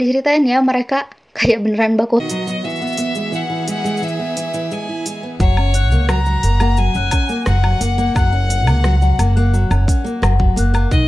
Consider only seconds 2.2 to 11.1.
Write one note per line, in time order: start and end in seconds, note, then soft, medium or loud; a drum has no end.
2.20 2.63 B2 medium
2.20 5.39 B3 medium
2.20 3.74 F#4 medium
2.20 2.63 D#5 medium
2.20 2.66 D#5 medium
2.29 2.45 F#3 medium
2.29 open hi-hat medium
2.29 shaker medium
2.47 2.62 F#3 medium
2.47 shaker soft
2.64 5.40 E3 medium
2.64 2.80 E3 medium
2.64 3.37 E5 medium
2.64 shaker soft
2.70 shaker soft
2.76 shaker soft
2.81 2.97 B3 medium
2.81 shaker soft
2.87 shaker soft
2.93 shaker soft
2.97 3.14 B3 medium
2.97 open hi-hat medium
2.97 shaker medium
3.03 5.40 E5 medium
3.15 3.31 G#3 medium
3.15 shaker soft
3.28 5.40 G#4 medium
3.32 3.42 E3 medium
3.32 3.69 F#5 medium
3.32 shaker soft
3.50 3.65 E3 medium
3.68 3.83 G#3 medium
3.68 4.06 F#5 medium
3.68 open hi-hat medium
3.68 shaker medium
3.84 4.00 G#3 medium
3.84 shaker soft
3.97 shaker soft
4.02 4.17 E3 medium
4.02 4.74 E5 medium
4.02 shaker soft
4.08 shaker soft
4.19 4.35 B3 medium
4.37 4.53 E3 medium
4.37 open hi-hat medium
4.37 shaker medium
4.54 4.69 E3 medium
4.54 shaker soft
4.71 4.87 G#3 medium
4.71 5.23 G#5 medium
4.71 shaker soft
4.89 5.05 E4 medium
5.06 5.21 G#3 medium
5.06 open hi-hat medium
5.06 shaker medium
5.23 5.38 B3 medium
5.40 5.92 F#1 medium
5.40 5.56 F#3 medium
5.40 6.06 C#5 loud
5.40 5.57 F#5 medium
5.40 kick loud
5.40 shaker soft
5.57 5.73 C#4 medium
5.57 low woodblock medium
5.74 5.90 C#4 medium
5.74 5.91 F#6 medium
5.74 open hi-hat loud
5.74 shaker medium
5.92 6.37 C#2 loud
5.92 6.07 A#3 medium
5.92 shaker soft
6.09 6.19 F#3 medium
6.09 6.80 A#5 loud
6.09 cross-stick loud
6.09 low woodblock medium
6.09 shaker soft
6.26 6.42 F#3 medium
6.26 shaker soft
6.43 6.89 F#1 medium
6.43 6.59 A#3 medium
6.43 open hi-hat medium
6.43 shaker medium
6.60 6.76 A#3 loud
6.60 6.77 F#5 medium
6.60 low woodblock medium
6.60 shaker soft
6.77 6.93 F#3 medium
6.77 7.46 G#5 loud
6.77 shaker soft
6.94 7.09 F#1 medium
6.94 7.11 C#4 medium
6.94 7.12 F#6 medium
6.94 shaker soft
7.11 7.28 C#4 medium
7.11 kick loud
7.11 open hi-hat medium
7.11 low woodblock medium
7.11 shaker medium
7.29 7.45 A#3 medium
7.29 shaker soft
7.46 7.74 F#1 loud
7.46 7.56 F#3 medium
7.46 8.12 F#5 loud
7.46 cross-stick loud
7.46 shaker soft
7.63 7.79 F#3 medium
7.63 low woodblock medium
7.81 8.08 F#1 medium
7.81 7.96 A#3 medium
7.81 7.98 F#5 medium
7.81 open hi-hat medium
7.81 shaker medium
7.98 8.14 A#3 loud
7.98 shaker soft
8.15 8.67 F#1 loud
8.15 8.31 F#3 medium
8.15 9.49 F#5 loud
8.15 8.32 F#6 medium
8.15 kick loud
8.15 low woodblock medium
8.15 shaker soft
8.33 8.48 C#4 medium
8.50 8.65 C#4 medium
8.50 open hi-hat loud
8.50 shaker medium
8.67 9.13 C#2 loud
8.67 8.83 A#3 medium
8.67 low woodblock medium
8.67 shaker soft
8.84 8.94 F#3 medium
8.84 cross-stick loud
8.84 shaker soft
9.02 9.17 F#3 medium
9.02 9.18 F#5 medium
9.02 shaker soft
9.19 9.65 F#1 loud
9.19 9.34 A#3 medium
9.19 open hi-hat medium
9.19 low woodblock medium
9.19 shaker medium
9.36 9.52 A#3 loud
9.36 9.52 F#6 medium
9.36 shaker soft
9.53 9.69 F#3 medium
9.53 shaker soft
9.70 9.84 F#1 medium
9.70 9.86 C#4 medium
9.70 low woodblock medium
9.70 shaker soft
9.88 10.03 C#4 medium
9.88 kick loud
9.88 open hi-hat medium
9.88 shaker medium
10.04 10.20 A#3 medium
10.04 shaker soft
10.22 10.50 F#1 loud
10.22 10.32 F#3 medium
10.22 10.39 F#5 medium
10.22 cross-stick loud
10.22 low woodblock medium
10.22 shaker soft
10.39 10.55 F#3 medium
10.39 kick loud
10.56 10.84 F#1 medium
10.56 10.72 A#3 medium
10.56 10.74 F#6 medium
10.56 open hi-hat medium
10.56 shaker medium
10.74 10.89 A#3 loud
10.74 low woodblock medium
10.74 shaker soft
10.91 11.08 B1 medium
10.91 11.07 D#3 medium
10.91 11.08 D#5 loud
10.91 kick loud
10.91 shaker soft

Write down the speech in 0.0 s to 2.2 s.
diceritain ya mereka kayak beneran baku